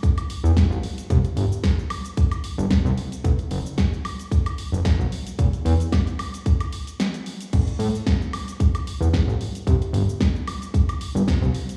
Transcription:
0.03 kick loud
0.03 closed hi-hat medium
0.03 shaker medium
0.18 closed hi-hat medium
0.18 high woodblock medium
0.18 shaker soft
0.30 open hi-hat loud
0.44 0.52 E2 medium
0.44 shaker medium
0.57 kick loud
0.57 snare loud
0.57 closed hi-hat medium
0.57 shaker medium
0.70 0.78 A1 loud
0.70 shaker soft
0.83 open hi-hat medium
0.98 closed hi-hat soft
0.98 shaker medium
1.10 1.19 C2 loud
1.10 kick loud
1.10 closed hi-hat medium
1.10 shaker medium
1.25 closed hi-hat soft
1.25 shaker soft
1.36 1.46 G1 loud
1.36 open hi-hat loud
1.52 shaker medium
1.64 kick loud
1.64 snare loud
1.64 closed hi-hat medium
1.64 shaker medium
1.79 shaker soft
1.90 open hi-hat medium
1.90 high woodblock medium
2.05 closed hi-hat soft
2.05 shaker medium
2.17 kick loud
2.17 closed hi-hat medium
2.17 shaker medium
2.31 closed hi-hat medium
2.31 high woodblock medium
2.31 shaker soft
2.44 open hi-hat loud
2.58 2.66 G1 medium
2.58 shaker medium
2.71 kick loud
2.71 snare loud
2.71 closed hi-hat medium
2.71 shaker medium
2.85 2.93 C2 loud
2.85 shaker soft
2.98 open hi-hat medium
3.12 closed hi-hat medium
3.12 shaker medium
3.24 3.33 B1 loud
3.24 kick loud
3.24 closed hi-hat medium
3.24 shaker medium
3.39 closed hi-hat soft
3.39 shaker soft
3.51 3.60 F#1 loud
3.51 open hi-hat loud
3.66 shaker medium
3.78 kick loud
3.78 snare loud
3.78 closed hi-hat medium
3.78 shaker medium
3.93 shaker soft
4.05 open hi-hat medium
4.05 high woodblock medium
4.19 closed hi-hat soft
4.19 shaker medium
4.31 kick loud
4.31 closed hi-hat medium
4.31 shaker medium
4.46 closed hi-hat medium
4.46 high woodblock medium
4.46 shaker soft
4.58 open hi-hat loud
4.72 4.80 F#1 medium
4.72 shaker medium
4.85 kick loud
4.85 snare loud
4.85 closed hi-hat medium
4.85 shaker medium
4.99 5.07 B1 loud
4.99 shaker soft
5.12 open hi-hat medium
5.27 closed hi-hat medium
5.27 shaker medium
5.39 5.48 E1 loud
5.39 kick loud
5.39 closed hi-hat medium
5.39 shaker medium
5.53 closed hi-hat soft
5.53 shaker soft
5.65 5.74 E2 loud
5.65 open hi-hat loud
5.80 closed hi-hat soft
5.80 shaker medium
5.92 kick loud
5.92 snare loud
5.92 closed hi-hat medium
5.92 high woodblock medium
5.92 shaker medium
6.07 closed hi-hat soft
6.07 shaker soft
6.19 open hi-hat medium
6.19 high woodblock medium
6.34 closed hi-hat soft
6.34 shaker medium
6.46 kick loud
6.46 closed hi-hat medium
6.46 shaker medium
6.61 closed hi-hat medium
6.61 high woodblock medium
6.61 shaker soft
6.73 open hi-hat loud
6.87 closed hi-hat soft
6.87 shaker medium
7.00 snare loud
7.00 closed hi-hat medium
7.00 shaker medium
7.14 closed hi-hat soft
7.14 shaker soft
7.26 open hi-hat medium
7.41 closed hi-hat medium
7.41 shaker medium
7.53 7.62 A1 loud
7.53 kick loud
7.53 closed hi-hat medium
7.53 crash medium
7.53 shaker medium
7.68 closed hi-hat soft
7.68 shaker soft
7.79 7.88 A2 loud
7.79 open hi-hat loud
7.95 shaker medium
8.07 kick loud
8.07 snare loud
8.07 closed hi-hat medium
8.07 shaker medium
8.22 shaker soft
8.33 open hi-hat medium
8.33 high woodblock medium
8.48 closed hi-hat soft
8.48 shaker medium
8.60 kick loud
8.60 closed hi-hat medium
8.60 shaker medium
8.75 closed hi-hat medium
8.75 high woodblock medium
8.75 shaker soft
8.87 open hi-hat loud
9.01 9.09 E2 medium
9.01 shaker medium
9.13 kick loud
9.13 snare loud
9.13 closed hi-hat medium
9.13 shaker medium
9.27 9.35 A1 loud
9.27 shaker soft
9.41 open hi-hat medium
9.55 closed hi-hat medium
9.55 shaker medium
9.67 9.76 C2 loud
9.67 kick loud
9.67 closed hi-hat medium
9.67 shaker medium
9.82 closed hi-hat soft
9.82 shaker soft
9.93 10.03 G1 loud
9.93 open hi-hat loud
10.09 shaker medium
10.21 kick loud
10.21 snare loud
10.21 closed hi-hat medium
10.21 shaker soft
10.36 shaker soft
10.47 open hi-hat loud
10.47 high woodblock medium
10.62 closed hi-hat soft
10.62 shaker medium
10.74 kick loud
10.74 closed hi-hat medium
10.74 shaker medium
10.89 closed hi-hat medium
10.89 high woodblock medium
10.89 shaker soft
11.01 open hi-hat loud
11.15 11.23 G1 medium
11.15 shaker medium
11.28 kick loud
11.28 snare loud
11.28 closed hi-hat medium
11.28 shaker medium
11.42 11.50 C2 loud
11.42 shaker soft
11.55 open hi-hat loud
11.69 closed hi-hat medium
11.69 shaker medium

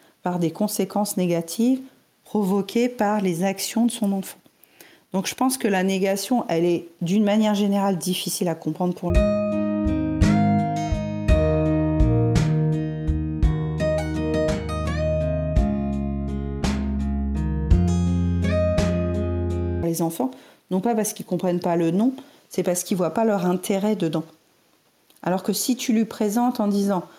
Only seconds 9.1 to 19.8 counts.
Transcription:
9.10 9.87 G#3 medium
9.14 11.24 G#2 medium
9.14 9.83 G#2 medium
9.14 10.21 D#5 medium
9.14 kick medium
9.14 closed hi-hat medium
9.52 10.58 D#4 medium
9.52 closed hi-hat soft
9.84 10.19 D#2 medium
9.84 10.58 C4 medium
9.84 closed hi-hat soft
10.21 10.55 G#2 loud
10.21 11.29 D#3 medium
10.21 10.94 F5 medium
10.21 snare medium
10.21 closed hi-hat medium
10.58 10.76 C4 medium
10.58 closed hi-hat soft
10.76 11.29 D#4 soft
10.91 11.26 G#2 medium
10.91 11.25 D#5 medium
10.91 closed hi-hat soft
11.28 13.41 D#2 medium
11.28 11.97 D#2 medium
11.28 12.35 D#3 medium
11.28 11.99 A#3 medium
11.28 11.64 D#4 medium
11.28 13.03 D#5 medium
11.28 kick medium
11.28 closed hi-hat medium
11.33 13.40 F#4 medium
11.65 12.72 D#4 medium
11.65 closed hi-hat soft
11.99 12.34 A#1 medium
11.99 13.39 A#3 soft
11.99 kick medium
11.99 closed hi-hat soft
12.35 12.69 D#3 medium
12.35 15.57 D#3 medium
12.35 snare medium
12.35 closed hi-hat medium
12.72 13.39 D#4 medium
12.72 closed hi-hat soft
13.07 13.41 D#2 medium
13.07 closed hi-hat soft
13.43 14.46 D#2 medium
13.43 14.49 D#2 medium
13.43 15.53 F#4 medium
13.43 kick medium
13.43 closed hi-hat medium
13.78 15.54 D#4 medium
13.78 13.98 D#5 medium
13.78 closed hi-hat soft
13.98 14.15 F#5 medium
14.14 15.53 A#3 soft
14.14 14.32 D#5 medium
14.14 closed hi-hat medium
14.34 14.50 D#5 medium
14.48 15.52 D#2 medium
14.48 14.85 G#2 medium
14.48 14.69 F#5 medium
14.48 snare medium
14.48 closed hi-hat medium
14.69 14.86 D#5 medium
14.85 15.20 A#2 medium
14.85 16.25 D#5 medium
14.85 closed hi-hat soft
15.20 15.55 C3 medium
15.20 closed hi-hat soft
15.56 16.60 C#2 medium
15.56 16.64 C#3 medium
15.56 17.69 F4 medium
15.56 kick medium
15.56 closed hi-hat medium
15.92 closed hi-hat soft
16.28 18.42 G#3 soft
16.28 closed hi-hat soft
16.63 17.67 C#2 medium
16.63 16.99 C3 medium
16.63 snare medium
16.63 closed hi-hat medium
16.99 17.36 C#3 medium
16.99 closed hi-hat soft
17.35 17.71 D#3 medium
17.35 closed hi-hat soft
17.70 19.82 F2 medium
17.70 18.75 F2 medium
17.70 17.87 F4 medium
17.70 kick medium
17.70 closed hi-hat medium
17.87 18.77 G#4 medium
18.06 19.49 C4 medium
18.06 closed hi-hat soft
18.42 19.13 G#3 medium
18.42 19.83 D#5 medium
18.42 closed hi-hat medium
18.77 19.82 F2 medium
18.77 19.82 F3 medium
18.77 19.82 G#4 medium
18.77 snare medium
18.77 closed hi-hat medium
19.14 19.83 G#3 medium
19.14 closed hi-hat soft
19.50 19.83 C4 medium
19.50 closed hi-hat medium

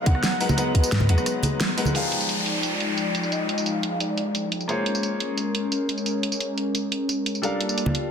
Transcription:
0.00 1.92 F#3 medium
0.00 0.40 G#3 medium
0.00 1.92 B3 medium
0.00 0.40 D#4 medium
0.00 0.41 A#4 medium
0.00 0.41 B4 medium
0.00 0.41 F#5 loud
0.00 1.92 A#5 medium
0.06 0.59 F#5 loud
0.06 kick loud
0.06 closed hi-hat loud
0.06 high conga medium
0.15 cross-stick medium
0.23 snare loud
0.23 closed hi-hat medium
0.23 tambourine medium
0.40 0.55 G#3 medium
0.40 0.55 D#4 medium
0.40 0.56 A#4 medium
0.40 0.56 B4 medium
0.40 0.56 F#5 medium
0.40 open hi-hat medium
0.40 tambourine soft
0.49 tambourine soft
0.49 high conga medium
0.56 1.06 G#3 medium
0.56 1.07 D#4 medium
0.56 1.78 B4 loud
0.56 1.07 B4 medium
0.56 1.08 F#5 medium
0.56 1.07 A#5 medium
0.56 closed hi-hat medium
0.56 tambourine medium
0.75 kick medium
0.75 closed hi-hat loud
0.83 tambourine medium
0.92 1.10 G#2 medium
0.92 snare loud
0.92 closed hi-hat medium
0.92 tambourine medium
1.00 high conga loud
1.08 1.17 D#2 loud
1.08 1.41 G#3 medium
1.08 1.41 D#4 medium
1.08 1.41 B4 medium
1.08 1.42 F#5 medium
1.08 1.41 A#5 medium
1.08 closed hi-hat loud
1.18 cross-stick soft
1.18 tambourine soft
1.26 cross-stick medium
1.26 closed hi-hat medium
1.26 tambourine medium
1.43 closed hi-hat loud
1.43 tambourine soft
1.43 high conga medium
1.60 snare loud
1.60 closed hi-hat medium
1.60 tambourine medium
1.69 cross-stick soft
1.77 1.92 G#3 medium
1.77 1.92 D#4 medium
1.77 1.93 A#4 medium
1.77 1.93 B4 medium
1.77 1.93 F#5 medium
1.77 open hi-hat medium
1.77 tambourine soft
1.85 tambourine soft
1.85 high conga medium
1.93 4.66 F3 medium
1.93 7.39 G#3 medium
1.93 4.67 D#4 medium
1.93 4.66 D#4 medium
1.93 4.67 G4 medium
1.93 4.67 G#4 medium
1.93 3.33 D5 loud
1.93 4.68 F5 medium
1.93 4.66 G5 medium
1.93 closed hi-hat medium
1.93 tambourine soft
1.93 downlifter medium
2.12 closed hi-hat medium
2.21 tambourine medium
2.29 closed hi-hat medium
2.29 tambourine soft
2.46 closed hi-hat medium
2.63 closed hi-hat medium
2.63 tambourine soft
2.80 closed hi-hat medium
2.98 closed hi-hat medium
2.98 tambourine soft
3.15 closed hi-hat medium
3.15 tambourine soft
3.23 tambourine soft
3.32 3.68 D#5 loud
3.32 closed hi-hat medium
3.32 tambourine soft
3.49 closed hi-hat medium
3.58 tambourine medium
3.66 4.02 F5 loud
3.66 closed hi-hat medium
3.66 tambourine soft
3.83 closed hi-hat medium
4.00 4.52 D5 medium
4.00 closed hi-hat medium
4.00 tambourine soft
4.18 closed hi-hat medium
4.35 closed hi-hat medium
4.35 tambourine soft
4.52 closed hi-hat medium
4.52 tambourine soft
4.61 tambourine soft
4.68 7.41 A#3 medium
4.68 7.41 C#4 medium
4.68 7.41 F4 medium
4.68 7.41 G#4 medium
4.68 7.41 A#4 medium
4.68 7.42 C5 medium
4.68 7.42 C#5 medium
4.68 closed hi-hat medium
4.68 tambourine soft
4.86 closed hi-hat medium
4.95 tambourine medium
5.03 closed hi-hat medium
5.03 tambourine soft
5.20 closed hi-hat medium
5.38 closed hi-hat medium
5.38 tambourine soft
5.55 closed hi-hat medium
5.72 closed hi-hat medium
5.72 tambourine soft
5.89 closed hi-hat medium
5.89 tambourine soft
5.98 tambourine soft
6.06 closed hi-hat medium
6.06 tambourine soft
6.23 closed hi-hat medium
6.32 tambourine medium
6.40 closed hi-hat medium
6.40 tambourine soft
6.58 closed hi-hat medium
6.75 closed hi-hat medium
6.75 tambourine soft
6.92 closed hi-hat medium
7.09 closed hi-hat medium
7.09 tambourine soft
7.26 closed hi-hat medium
7.26 tambourine soft
7.35 tambourine soft
7.42 8.11 G3 medium
7.42 8.11 A#3 medium
7.42 8.11 D4 medium
7.42 8.11 F4 medium
7.42 8.11 A4 medium
7.42 8.11 A#4 medium
7.42 8.08 D5 loud
7.42 8.11 F5 medium
7.42 8.11 A5 medium
7.42 closed hi-hat medium
7.42 tambourine soft
7.61 closed hi-hat medium
7.69 tambourine medium
7.78 closed hi-hat medium
7.78 tambourine soft
7.86 high conga medium
7.95 closed hi-hat medium

